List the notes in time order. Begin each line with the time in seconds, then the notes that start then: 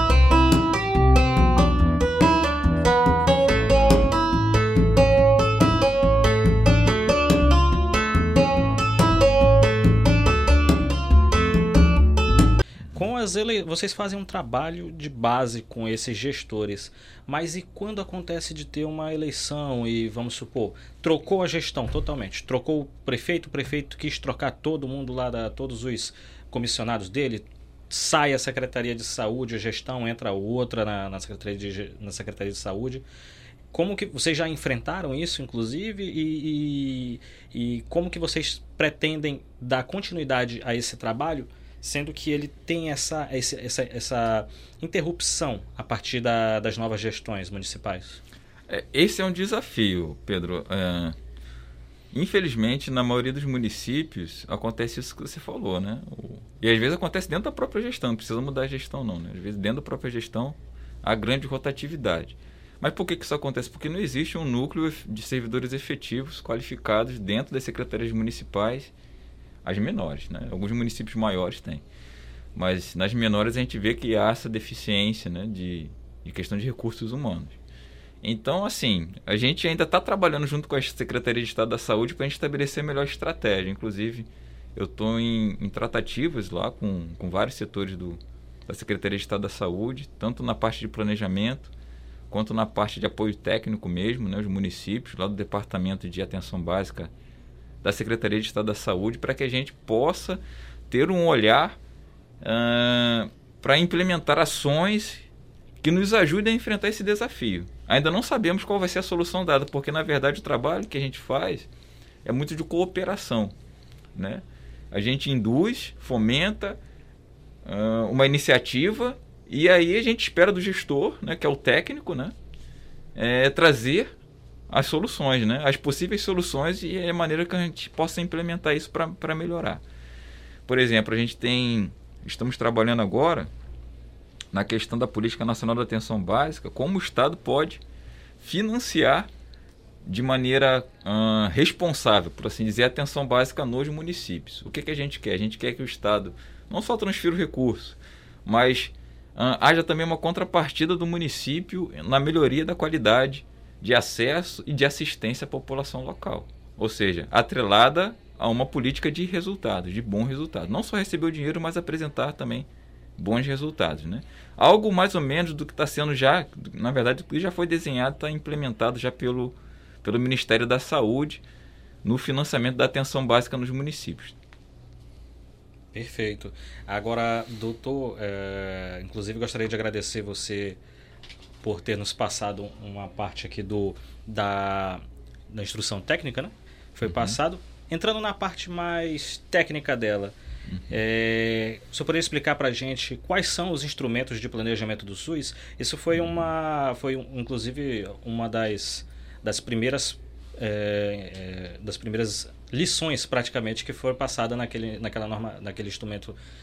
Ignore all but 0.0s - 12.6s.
0.09 C2 C4, high conga
0.30 C2 E4, high conga
0.52 high conga
0.63 A1
0.73 G4, high conga
0.95 C2, high conga
1.15 C3 C4, high conga
1.37 B1, high conga
1.58 D4, high conga
1.79 E2, high conga
2.00 E2 B4, high conga
2.21 E4, high conga
2.32 D2
2.42 D4, high conga
2.64 E2, high conga
2.85 E3 B3, high conga
3.06 E2, high conga
3.27 C#4, high conga
3.48 A1 A3, high conga
3.70 A1 C#4, high conga
3.90 high conga
4.01 G1
4.12 E4, high conga
4.33 A1, high conga
4.54 A2 A3, high conga
4.75 A1, high conga
4.97 C#4, high conga
5.17 A1, high conga
5.38 A1 A4, high conga
5.60 E4, high conga
5.71 G1
5.82 C#4, high conga
6.03 A1, high conga
6.24 A2 A3, high conga
6.45 A1, high conga
6.66 D4, high conga
6.86 D2 A3, high conga
7.08 D2 D4, high conga
7.30 high conga
7.40 C#2
7.51 F4, high conga
7.72 D2, high conga
7.93 D3 A3, high conga
8.15 E2, high conga
8.36 C#4, high conga
8.57 A1, high conga
8.78 A1 A4, high conga
8.99 E4, high conga
9.10 G1
9.21 C#4, high conga
9.41 A1, high conga
9.62 A2 A3, high conga
9.84 A1, high conga
10.05 D4, high conga
10.26 D2 A3, high conga
10.47 D2 D4, high conga
10.69 high conga
10.79 C#2
10.90 F4, high conga
11.10 D2, high conga
11.32 F2 A3, high conga
11.54 E2, high conga
11.74 D2 D4, high conga
11.96 D2, high conga
12.17 A4, high conga
12.28 A1
12.39 high conga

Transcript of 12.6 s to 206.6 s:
Com as ele... Vocês fazem um trabalho de base com esses gestores, mas e quando acontece de ter uma eleição e, vamos supor, trocou a gestão totalmente, trocou o prefeito, o prefeito quis trocar todo mundo lá, da, todos os comissionados dele, sai a Secretaria de Saúde, a gestão entra outra na, na, Secretaria, de, na Secretaria de Saúde. Como que vocês já enfrentaram isso, inclusive, e, e, e como que vocês pretendem dar continuidade a esse trabalho sendo que ele tem essa, essa, essa interrupção a partir da, das novas gestões municipais? É, esse é um desafio, Pedro. É, infelizmente, na maioria dos municípios, acontece isso que você falou, né? E às vezes acontece dentro da própria gestão, não precisa mudar a gestão, não. Né? Às vezes, dentro da própria gestão, há grande rotatividade. Mas por que, que isso acontece? Porque não existe um núcleo de servidores efetivos, qualificados, dentro das secretarias municipais as menores, né? Alguns municípios maiores têm. Mas nas menores a gente vê que há essa deficiência né, de, de questão de recursos humanos. Então, assim, a gente ainda está trabalhando junto com a Secretaria de Estado da Saúde para a gente estabelecer a melhor estratégia. Inclusive, eu estou em, em, tratativas lá com, com vários setores do, da Secretaria de Estado da Saúde, tanto na parte de planejamento, quanto na parte de apoio técnico mesmo, né, os municípios, lá do Departamento de Atenção Básica da Secretaria de Estado da Saúde para que a gente possa ter um olhar uh, para implementar ações que nos ajudem a enfrentar esse desafio. Ainda não sabemos qual vai ser a solução dada, porque na verdade o trabalho que a gente faz é muito de cooperação, né? A gente induz, fomenta uh, uma iniciativa e aí a gente espera do gestor, né, que é o técnico, né, é, trazer as soluções, né? as possíveis soluções e a maneira que a gente possa implementar isso para melhorar. Por exemplo, a gente tem, estamos trabalhando agora na questão da Política Nacional da Atenção Básica, como o Estado pode financiar de maneira responsável, por assim dizer, a atenção básica nos municípios. O que, que a gente quer? A gente quer que o Estado não só transfira o recurso, mas haja também uma contrapartida do município na melhoria da qualidade de acesso e de assistência à população local. Ou seja, atrelada a uma política de resultados, de bom resultado. Não só receber o dinheiro, mas apresentar também bons resultados. Né? Algo mais ou menos do que está sendo já, na verdade, já foi desenhado, está implementado já pelo, pelo Ministério da Saúde no financiamento da atenção básica nos municípios. Perfeito. Agora, doutor, é, inclusive gostaria de agradecer você por ter nos passado uma parte aqui do da, da instrução técnica, né? Foi uhum. passado. Entrando na parte mais técnica dela, é, você poderia explicar para a gente quais são os instrumentos de planejamento do SUS? Isso foi uma, foi inclusive uma das, das primeiras é, é, das primeiras lições praticamente que foi passada naquele, naquela norma, naquele instrumento,